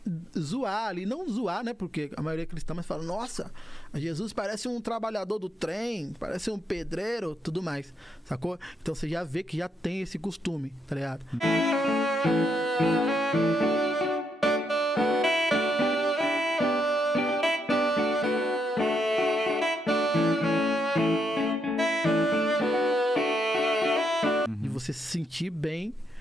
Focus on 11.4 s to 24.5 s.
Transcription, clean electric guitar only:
X:1
M:4/4
L:1/16
Q:1/4=110
K:D
V:1 name="Clean electric guitar"
[E,A,C] C z [A,C] z2 [E,A,C] z3 [E,A,C] [A,C] z2 [E,A,] z | [A,DF] [DF] z [DF] z2 [A,DF] z3 [A,DF] [DF] z2 [A,DF] z | [B,DG] [DG] z [DG] z2 [B,DG] z3 [B,DG] [DG] z2 [B,DG] z | [A,DF] z [A,DF] [DF] z2 [A,DF] z2 [DF] z [DF] z2 [A,DF] z |
[E,A,C] z [E,A,C] [A,C] z2 [E,A,C] z2 [A,C] z [A,C] z2 [E,A,C] z | [A,D] z [A,DF] [DF] z2 [DF] z2 [DF] z [DF] z2 [A,DF] z |]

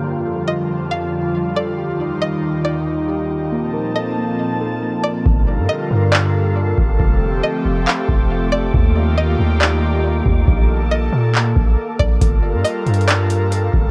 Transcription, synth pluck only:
X:1
M:4/4
L:1/8
Q:1/4=138
K:Gm
V:1 name="Synth pluck"
z2 e2 f3 d | z2 e2 d4 | z2 e2 z3 d | z2 e2 d4 |
z2 e2 f3 d | z2 e2 d4 | z2 e2 z3 d | z2 e2 d4 |]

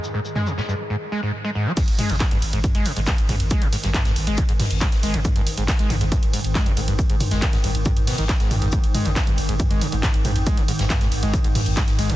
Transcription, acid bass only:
X:1
M:4/4
L:1/16
Q:1/4=138
K:G#m
V:1 name="Acid bass" clef=bass
z G,, z G, B,, G,, =G,, z ^G,, z G, G,, z G, G,, G, | G,, z G, B,, G,, =G,, z ^G,, z G, B,, G,, =G,, z ^G,, z | G, B,, G,, =G,, z ^G,, z G, B,, G,, =G,, z ^G,, z G, B,, | G,, =G,, z ^G,, z G, B,, G,, =G,, z ^G,, z G, B,, G,, =G,, |
z G,, z G, B,, G,, =G,, z ^G,, z B,, D, z G,, A,, G,, | G,, z G, B,, G,, =G,, z ^G,, z G, B,, G,, =G,, z ^G,, z | G, B,, G,, =G,, z ^G,, z G, B,, G,, =G,, z ^G,, z G, B,, |]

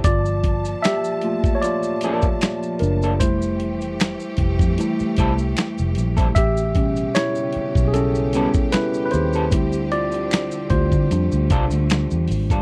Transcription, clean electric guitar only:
X:1
M:4/4
L:1/16
Q:"Swing 16ths" 1/4=76
K:F
V:1 name="Clean electric guitar"
z8 z2 [F,B,DA] z4 [F,B,DA] | z8 z2 [G,CEA] z4 [G,CEA] | z8 z2 [G,=B,^CA] z4 [G,B,CA] | z8 z2 [G,DFA] z4 [G,DFA] |]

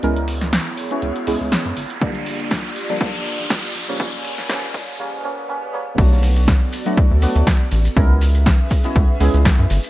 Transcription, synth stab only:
X:1
M:4/4
L:1/16
Q:"Swing 16ths" 1/4=121
K:C#phr
V:1 name="Synth stab"
[G,B,CE^A] z6 [G,B,CEF]2 z [G,B,CEG]4 z2 | [D,=F,=G,_B,D]6- [D,F,G,B,D] [D,F,G,B,D] [D,F,G,B,D]6- [D,F,G,B,D] [C,^E,G,^A,C] | [C,^E,=G,^A,C]4 [C,E,G,A,C]4 [C,E,G,A,C]2 [C,E,G,A,C]2 [C,E,G,A,C]2 [C,E,G,A,C]2 | [F,A,B,DF]6- [F,A,B,DF] [F,A,B,DF] z2 [F,A,B,DF]2 z4 |
[G,B,CE^A] z6 [G,B,CEF]2 z [G,B,CEG]4 z2 |]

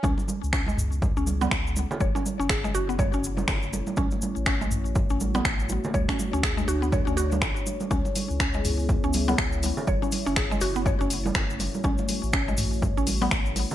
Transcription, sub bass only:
X:1
M:4/4
L:1/16
Q:"Swing 16ths" 1/4=122
K:C#phr
V:1 name="Sub bass" clef=bass
C,, z2 C,,3 C,,3 C,,3 C,,3 z | F,,, z2 F,,,3 F,,,3 F,,,3 F,,,3 z | A,,, z2 A,,,3 A,,,3 A,,,3 A,,,3 z | D,, z2 D,,3 D,,3 D,,3 A,,, z3 |
C,, z2 C,,3 C,,3 C,,3 C,,3 z | F,,, z2 F,,,3 F,,,3 F,,,3 F,,,3 z | A,,, z2 A,,,3 A,,,3 A,,,3 A,,,3 z |]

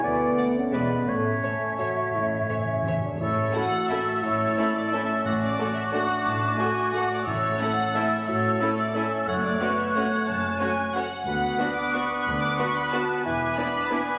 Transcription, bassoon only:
X:1
M:3/4
L:1/8
Q:1/4=177
K:A
V:1 name="Bassoon"
A,4 G,2 | A,2 C2 F2 | E2 C3 D | E2 F4 |
E4 C2- | C4 D2- | D2 F4 | E2 C2 E2 |
F2 E2 C2 | A,2 B,2 A,2 | C4 z2 | F2 D4- |
D4 F2 | E2 D4 |]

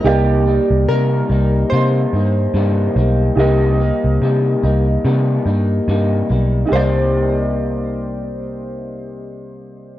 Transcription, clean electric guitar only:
X:1
M:4/4
L:1/8
Q:"Swing 16ths" 1/4=72
K:Cm
V:1 name="Clean electric guitar"
[C,G,B,E] [G,B,E] [C,G,B,E] [G,B,E] [C,G,B,E] [G,B,E] [C,G,B,E] [G,B,E] | [C,G,B,E] [G,B,E] [C,G,B,E] [G,B,E] [C,G,B,E] [G,B,E] [C,G,B,E] [G,B,E] | [C,G,B,E]8 |]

